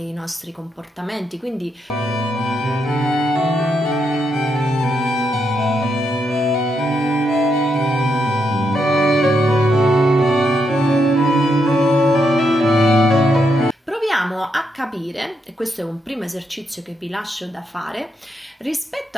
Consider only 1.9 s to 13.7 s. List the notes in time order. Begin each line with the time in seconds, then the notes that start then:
Already playing: B4 D5
1.90 A2
2.37 B2 G5
2.62 C3
2.86 D3 A4 F#5
3.35 E3 F#4 E5
3.59 G4
3.84 D3 A4 F#5
3.91 G5
3.99 F#5
4.33 C3 G5
4.58 A5
4.82 B2 B4 G5
5.32 A2 F#5
5.58 E5
5.81 B2 D5
6.31 E5
6.54 F#5
6.78 D3 B4 G5
7.28 E5
7.53 F#5
7.76 C3 G5
8.02 B2
8.26 A2
8.50 G2
8.74 D3 F#4 D5 F#5
9.23 A2 C#5
9.47 B4
9.71 C#3 A4 E5
10.20 B2 D5 F#5
10.44 G5
10.68 C#3 E4 C#5 A5
11.17 D3 B4 B5
11.66 C#3 C#5 A5
12.14 B2 D5 G5
12.38 E5
12.62 A2 D5 F#5
13.10 C#3 C#5 E5
13.34 B4
13.58 B2 A4 F#5